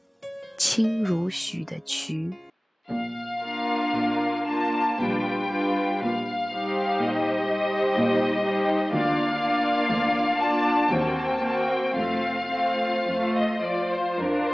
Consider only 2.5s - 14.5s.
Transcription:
2.89 A#1 A#2 F5
3.41 A#3 D4 F4 A#4
3.95 A#2
4.46 A#3 D4 F4 A#4 A5
4.99 A#1 A#2 G3 D4 F4 B4 G5
5.50 G3 D4 F4 B4
6.03 A#1 A#2 F5
6.53 G3 D#4 G4 C5
7.01 A#2 D#5
7.49 G3 D#4 G4 C5
7.96 A#2
8.43 G3 D#4 G4 C5
8.92 D2 A#3 D4 F4 D5 F5
9.39 A#3 D4 F4 D5
9.90 D2
10.39 A#3 D4 F4 D5 A5
10.90 D#2 A#3 C4 F#4 C5 G5
11.00 A5
11.08 G5
11.17 A5
11.25 G5
11.33 A5
11.41 A#3 C4 F#4 C5 G5
11.48 A5
11.56 G5
11.94 F1 F2 A3 C4 F4 C5 F5
12.50 A3 C4 F4 C5
13.06 F2 A3
13.35 D#5
13.63 F3 F4 C5 D5
13.93 C5
14.18 F2 D4 A#4
14.48 C5

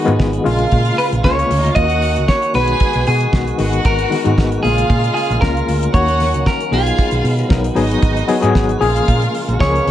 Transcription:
Already playing: D#3 F#3 G#3 B3 D#4 F#4 D#5
0.04 G#2 D#3 G#3 B3 F4, closed hi-hat
0.20 G#1, kick, snare
0.33 closed hi-hat
0.44 A#1 C#3 G#3 A#3 F4 F5, open hi-hat
0.59 closed hi-hat
0.71 A#2, kick, closed hi-hat
0.85 closed hi-hat
0.98 B4, open hi-hat
1.12 A#1, closed hi-hat
1.23 C#2 C#3 G#3 A#3 F4 G#4 C#5, kick, snare
1.33 A#3 A#4
1.39 B3 B4, closed hi-hat
1.50 D2 C#4 C#5, open hi-hat
1.59 D#4 D#5
1.65 closed hi-hat
1.69 F4 F5
1.75 D#2 D#3 A#3 C#4 F4 F#4 D#5 F#5, kick, closed hi-hat
1.84 F#4
1.90 closed hi-hat
2.02 open hi-hat
2.16 C#2, closed hi-hat
2.28 C#5, kick, snare
2.42 closed hi-hat
2.54 B1 D#3 G#3 B3 F#4 G#4 B4 G#5, open hi-hat
2.68 closed hi-hat
2.80 kick, closed hi-hat
2.93 B1, closed hi-hat
3.07 B2 G#4, open hi-hat
3.21 closed hi-hat
3.32 B1 D#3 G#3 B3 F#4, kick, snare
3.47 closed hi-hat
3.58 G#1 D#3 G#3 B3 F#4 F#5, open hi-hat
3.73 closed hi-hat
3.85 G#1 A#4, kick, closed hi-hat
3.99 closed hi-hat
4.10 D#3 G#3 B3 F#4, snare, open hi-hat
4.24 G#2 D#3 G#3 A#3 F#4, closed hi-hat
4.32 B3
4.38 G#1, kick, snare
4.52 closed hi-hat
4.63 A#1 B2 C#3 G#3 A#3 F4 G#4 F5, open hi-hat
4.69 C#3
4.78 closed hi-hat
4.90 A#2, kick, closed hi-hat
5.04 closed hi-hat
5.14 G#4, open hi-hat
5.30 A#1, closed hi-hat
5.41 C#2 C#3 G#3 A#3 F4 A#4, kick, snare
5.57 closed hi-hat
5.68 D2, open hi-hat
5.83 closed hi-hat
5.92 D#2 D#3 F#3 A#3 C#4 F#4 C#5 F#5, kick, closed hi-hat
6.08 closed hi-hat
6.20 snare, open hi-hat
6.34 C#2, closed hi-hat
6.46 A#4, kick, snare
6.60 closed hi-hat
6.70 B1 F#3 G#3 B3 D#4 F4 G#4 F5, open hi-hat
6.87 closed hi-hat
6.99 kick, closed hi-hat
7.11 B1, closed hi-hat
7.24 B2, open hi-hat
7.39 closed hi-hat
7.44 F#4
7.49 B1 F#3 B3 D#4 A#4, kick, snare
7.64 closed hi-hat
7.75 G#1 F#3 B3 D#4 F#4 G#4 D#5, open hi-hat
7.91 closed hi-hat
8.02 G#1, kick, closed hi-hat
8.17 closed hi-hat
8.28 F#3 B3 D#4 G#4, snare, open hi-hat
8.40 G#2 F#3 B3 D#4 G#4, closed hi-hat
8.55 G#1, kick, snare
8.69 closed hi-hat
8.80 A#1 F3 A#3 C#4 F4 G#4 F5, open hi-hat
8.84 C#3
8.96 closed hi-hat
9.08 A#2, kick, closed hi-hat
9.22 closed hi-hat
9.35 open hi-hat
9.48 A#1 F#4, closed hi-hat
9.59 C#2 F3 G#3 A#3 C#4 G#4 C#5, kick, snare
9.69 A#3 A#4
9.75 B3 B4, closed hi-hat
9.87 D2 C#4 C#5

